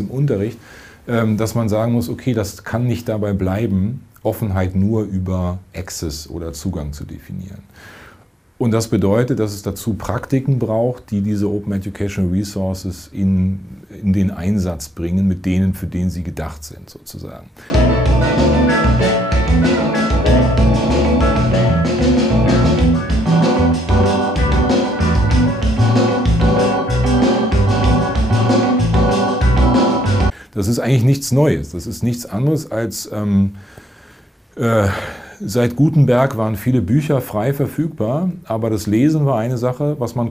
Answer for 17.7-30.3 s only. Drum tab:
HH |x-xx-xxxx-xx--xx|xxxx-xxx--------|xxxx-xxxxxxx-xxx|xxxx-xxxx-xx--xx|
SD |---oo--o----o-o-|---oo--oo-ooo-oo|---oo--o----o-o-|---oo--o----o--o|
BD |o-o----o--oo---o|o-o---oo--------|o-o----o--oo---o|o-o---oo------o-|

HH |xxxx--xxxxxx-xxx|
SD |---oo--o----o-o-|
BD |o-o----o--oo---o|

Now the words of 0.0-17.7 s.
im Unterricht, ähm, dass man sagen muss, okay, das kann nicht dabei bleiben, Offenheit nur über Access oder Zugang zu definieren. Und das bedeutet, dass es dazu Praktiken braucht, die diese Open Educational Resources in, in den Einsatz bringen, mit denen, für denen sie gedacht sind, sozusagen.